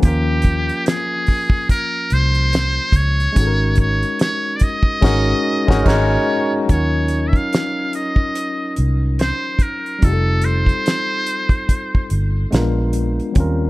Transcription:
0.00 0.70 D#2 loud
0.00 3.30 F3 medium
0.00 3.31 A#3 medium
0.00 3.32 C#4 medium
0.00 kick loud
0.00 closed hi-hat medium
0.05 3.33 F4 medium
0.05 0.83 G4 loud
0.05 3.34 A#4 medium
0.42 kick loud
0.42 closed hi-hat medium
0.69 closed hi-hat soft
0.86 1.66 G#4 loud
0.86 snare loud
0.86 closed hi-hat medium
1.26 kick medium
1.26 open hi-hat medium
1.50 kick loud
1.69 2.15 A#4 loud
1.69 kick medium
1.69 closed hi-hat medium
2.10 2.78 C2 medium
2.10 2.98 C5 loud
2.10 closed hi-hat medium
2.34 closed hi-hat soft
2.53 snare loud
2.53 closed hi-hat medium
2.92 3.27 C#2 medium
2.92 3.79 C#5 loud
2.92 kick medium
2.92 closed hi-hat medium
3.20 closed hi-hat soft
3.32 4.97 G#3 medium
3.32 4.99 C#4 medium
3.32 closed hi-hat loud
3.36 4.03 G#1 loud
3.36 5.00 D#4 medium
3.36 5.00 F#4 medium
3.36 kick loud
3.41 3.46 A4 medium
3.47 5.03 A#4 medium
3.75 kick medium
3.75 closed hi-hat medium
3.80 4.18 C#5 loud
4.03 closed hi-hat soft
4.19 4.58 C#5 loud
4.19 snare loud
4.19 closed hi-hat medium
4.56 4.65 D5 medium
4.56 closed hi-hat medium
4.61 5.87 D#5 loud
4.61 kick medium
4.83 kick loud
5.01 5.32 G#1 loud
5.01 5.31 G#3 medium
5.01 5.32 C#4 medium
5.01 5.32 D#4 medium
5.01 5.33 F#4 loud
5.01 5.33 A#4 loud
5.01 kick loud
5.01 snare loud
5.01 crash medium
5.67 5.83 G#1 medium
5.67 5.82 G#3 loud
5.67 5.83 C#4 loud
5.67 5.83 D#4 loud
5.67 5.84 F#4 loud
5.67 kick loud
5.67 snare loud
5.71 5.85 A#4 loud
5.84 6.16 G#1 loud
5.84 6.14 G#3 loud
5.84 6.15 C#4 loud
5.84 6.16 D#4 loud
5.84 6.16 F#4 loud
5.84 6.17 A#4 loud
5.84 kick loud
5.84 snare loud
5.84 crash medium
5.88 6.54 C#5 medium
6.66 9.97 F#3 medium
6.66 9.98 C#4 soft
6.66 kick loud
6.66 closed hi-hat medium
6.70 7.36 D#2 loud
6.70 9.99 D#4 soft
6.70 10.00 F4 medium
6.70 10.01 A#4 medium
6.70 7.30 C#5 medium
7.08 closed hi-hat medium
7.29 7.38 E5 medium
7.33 7.95 F5 medium
7.33 kick medium
7.33 closed hi-hat soft
7.53 snare loud
7.53 closed hi-hat medium
7.93 8.74 D#5 medium
7.93 closed hi-hat medium
8.16 kick medium
8.35 closed hi-hat medium
8.76 9.31 C2 medium
8.76 closed hi-hat medium
9.19 9.64 C5 loud
9.19 snare loud
9.19 closed hi-hat medium
9.59 10.06 A#4 medium
9.59 kick medium
9.59 closed hi-hat medium
9.86 closed hi-hat soft
9.99 12.47 G3 medium
9.99 12.48 C4 soft
9.99 12.49 D#4 medium
9.99 closed hi-hat medium
10.03 10.69 F1 loud
10.03 12.50 F4 medium
10.03 10.46 A4 medium
10.03 kick loud
10.07 10.12 G4 soft
10.13 12.54 A4 medium
10.42 12.11 C5 loud
10.42 closed hi-hat medium
10.66 kick medium
10.66 closed hi-hat soft
10.86 snare loud
10.86 closed hi-hat medium
11.26 closed hi-hat medium
11.49 kick medium
11.49 closed hi-hat soft
11.69 kick medium
11.69 closed hi-hat medium
11.95 kick medium
12.10 12.44 G1 medium
12.10 closed hi-hat medium
12.51 13.19 A#1 loud
12.51 13.35 G#3 medium
12.51 13.36 B3 medium
12.51 13.36 D4 medium
12.51 13.36 F4 medium
12.51 13.37 A#4 medium
12.51 snare loud
12.51 closed hi-hat medium
12.93 closed hi-hat medium
13.20 closed hi-hat soft
13.32 13.42 F#3 medium
13.32 13.70 C4 medium
13.32 kick loud
13.32 closed hi-hat medium
13.36 13.70 D#2 loud
13.36 13.70 G3 medium
13.36 13.70 C#4 medium
13.36 13.70 F4 medium
13.36 13.70 A#4 medium

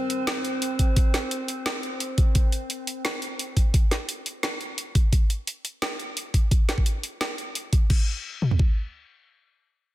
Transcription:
0.00 2.31 G3 medium
0.00 2.36 C4 medium
0.00 2.31 D#4 medium
0.00 2.31 C5 medium
0.10 closed hi-hat medium
0.27 snare loud
0.27 closed hi-hat medium
0.45 closed hi-hat soft
0.62 closed hi-hat medium
0.79 kick medium
0.79 closed hi-hat medium
0.96 kick loud
0.96 closed hi-hat medium
1.14 snare medium
1.14 closed hi-hat medium
1.31 closed hi-hat medium
1.48 closed hi-hat medium
1.66 snare loud
1.66 closed hi-hat medium
1.83 closed hi-hat soft
2.00 closed hi-hat medium
2.18 kick loud
2.18 closed hi-hat medium
2.35 kick loud
2.35 closed hi-hat medium
2.52 closed hi-hat medium
2.70 closed hi-hat medium
2.87 closed hi-hat medium
3.05 snare loud
3.05 closed hi-hat medium
3.22 closed hi-hat soft
3.39 closed hi-hat medium
3.57 kick medium
3.57 closed hi-hat medium
3.74 kick loud
3.74 closed hi-hat medium
3.91 snare medium
3.91 closed hi-hat medium
4.09 closed hi-hat medium
4.26 closed hi-hat medium
4.43 snare loud
4.43 closed hi-hat medium
4.61 closed hi-hat soft
4.78 closed hi-hat medium
4.95 kick medium
4.95 closed hi-hat medium
5.13 kick loud
5.13 closed hi-hat medium
5.30 closed hi-hat medium
5.47 closed hi-hat medium
5.65 closed hi-hat medium
5.82 snare loud
5.82 closed hi-hat medium
5.99 closed hi-hat soft
6.17 closed hi-hat medium
6.34 kick medium
6.34 closed hi-hat medium
6.51 kick loud
6.51 closed hi-hat medium
6.69 snare medium
6.69 closed hi-hat medium
6.78 kick medium
6.86 closed hi-hat medium
7.03 closed hi-hat medium
7.21 snare loud
7.21 closed hi-hat medium
7.38 closed hi-hat soft
7.55 closed hi-hat medium
7.73 kick medium
7.73 closed hi-hat medium
7.90 kick loud
7.90 crash medium
8.42 mid tom medium
8.51 floor tom medium
8.59 kick medium

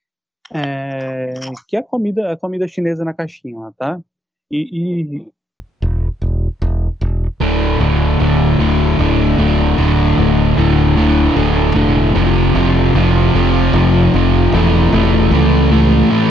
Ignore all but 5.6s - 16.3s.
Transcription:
5.82 6.08 E1 medium
6.22 6.47 E1 medium
6.62 6.87 E1 medium
7.01 7.27 E1 medium
7.40 7.76 D1 medium
7.40 7.80 D2 medium
7.40 7.79 A2 medium
7.40 7.80 D3 medium
7.80 8.16 D1 medium
7.80 8.19 D2 medium
7.80 8.19 A2 medium
7.80 8.20 D3 medium
8.20 8.55 D1 medium
8.20 8.58 D2 medium
8.20 8.58 A2 medium
8.20 8.59 D3 medium
8.59 8.95 D1 medium
8.59 8.97 D2 medium
8.59 8.98 A2 medium
8.59 8.98 D3 loud
8.98 9.35 D1 medium
8.98 9.37 D2 medium
8.98 9.37 A2 medium
8.98 9.38 D3 medium
9.38 9.74 D1 medium
9.38 9.76 D2 medium
9.38 9.76 A2 medium
9.38 9.77 D3 medium
9.78 10.14 D1 medium
9.78 10.17 D2 medium
9.78 10.17 A2 loud
9.78 10.17 D3 medium
10.18 10.53 D1 medium
10.18 10.56 D2 medium
10.18 10.56 A2 medium
10.18 10.57 D3 medium
10.57 11.28 D1 medium
10.57 10.95 D2 medium
10.57 10.96 A2 medium
10.57 10.96 D3 medium
10.97 11.35 D2 loud
10.97 11.35 A2 medium
10.97 11.35 D3 loud
11.36 11.72 D1 medium
11.36 11.74 D2 medium
11.36 11.74 A2 medium
11.36 11.75 D3 medium
11.75 12.11 E1 medium
11.75 12.13 D2 medium
11.75 12.13 A2 medium
11.75 12.13 D3 medium
12.14 12.51 F1 medium
12.14 12.53 F2 medium
12.14 12.54 C3 loud
12.14 12.54 F3 loud
12.54 12.90 F1 medium
12.54 12.94 F2 medium
12.54 12.94 C3 medium
12.54 12.94 F3 medium
12.94 13.30 F1 medium
12.94 13.33 F2 medium
12.94 13.34 C3 medium
12.94 13.34 F3 medium
13.34 13.69 F1 medium
13.34 13.73 F2 medium
13.34 13.74 C3 loud
13.34 13.74 F3 loud
13.73 14.09 F1 loud
13.73 14.13 F2 medium
13.73 14.14 C3 medium
13.73 14.14 F3 medium
14.14 14.49 F1 medium
14.14 14.51 F2 medium
14.14 14.51 C3 medium
14.14 14.52 F3 loud
14.52 14.88 E1 loud
14.52 14.92 A2 loud
14.52 14.92 E3 loud
14.52 14.92 A3 loud
14.92 15.27 E1 medium
14.92 15.31 A2 medium
14.92 15.32 E3 medium
14.92 15.32 A3 medium
15.31 16.01 C#2 medium
15.31 15.70 A2 medium
15.31 15.70 E3 medium
15.31 15.71 A3 loud
15.71 16.09 A2 loud
15.71 16.10 E3 loud
15.71 16.10 A3 loud
16.10 16.30 A2 medium
16.10 16.30 E3 medium
16.10 16.30 A3 medium

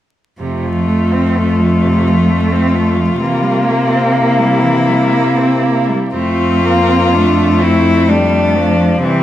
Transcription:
0.39 3.15 F2 soft
0.39 0.66 C3 soft
0.39 3.21 A3 soft
0.39 4.14 F4 soft
0.64 0.90 F3 soft
0.88 1.14 A3 soft
1.13 1.39 C4 soft
1.37 1.61 A3 soft
1.60 1.85 F3 soft
1.84 2.09 C3 soft
2.08 2.32 F3 soft
2.30 2.54 A3 soft
2.52 2.76 C4 soft
2.75 2.98 A3 soft
2.97 3.18 F3 soft
3.19 5.90 C3 soft
3.19 3.43 E3 soft
3.19 5.94 A#3 soft
3.42 3.66 G3 soft
3.65 3.90 A#3 soft
3.89 4.14 C4 soft
4.13 4.40 A#3 soft
4.13 5.94 E4 soft
4.38 4.64 G3 soft
4.63 4.89 E3 soft
4.87 5.13 G3 soft
5.12 5.40 A#3 soft
5.38 5.65 C4 soft
5.63 5.91 A#3 soft
5.89 6.14 G3 soft
6.15 8.99 F2 soft
6.15 6.67 A3 soft
6.15 7.15 C4 soft
6.15 7.64 F4 medium
6.65 7.16 A#3 soft
7.14 8.11 A3 soft
7.14 7.62 D4 soft
7.60 8.09 C4 soft
7.60 8.10 E4 medium
8.08 8.58 G3 soft
8.08 9.01 A3 soft
8.08 9.02 D4 soft
8.56 9.05 F3 soft
9.02 9.22 C3 soft
9.02 9.22 E3 soft
9.02 9.22 G3 soft
9.02 9.22 C4 medium

